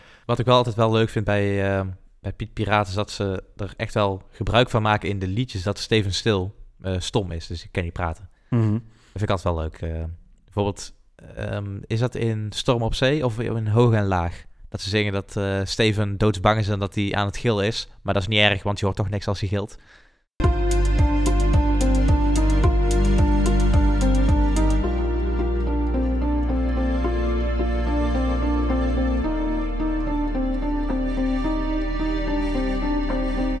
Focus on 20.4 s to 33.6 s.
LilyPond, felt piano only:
\new Staff \with { instrumentName = "Felt piano" } { \time 4/4 \key bes \major \tempo 4 = 109 f'4 d'8 f'8 d'8 c'8 d'8 ees'8 | f'4 d'8 f'8 d'8 c'8 d'8 ees'8 | f'4 f'8 d'8 c'8 d'8 c'8 c'8 | f'4 f'8 d'8 c'8 d'8 c'8 c'8 |
ees'4 ees'8 d'8 c'8 d'8 c'8 c'8 | ees'4 ees'8 d'8 c'8 d'8 c'8 c'8 | }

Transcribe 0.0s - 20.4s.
Wat ik wel altijd wel leuk vind bij, eh, bij Piet Piraat is dat ze er echt wel gebruik van maken in de liedjes dat Steven Stil eh, stom is. Dus ik kan niet praten. Mhm. Dat vind ik altijd wel leuk. eh. bijvoorbeeld, ehm, is dat in Storm op Zee of in Hoog en Laag? Dat ze zeggen dat eh, Steven doodsbang is en dat hij aan het gillen is. Maar dat is niet erg, want je hoort toch niks als hij gilt.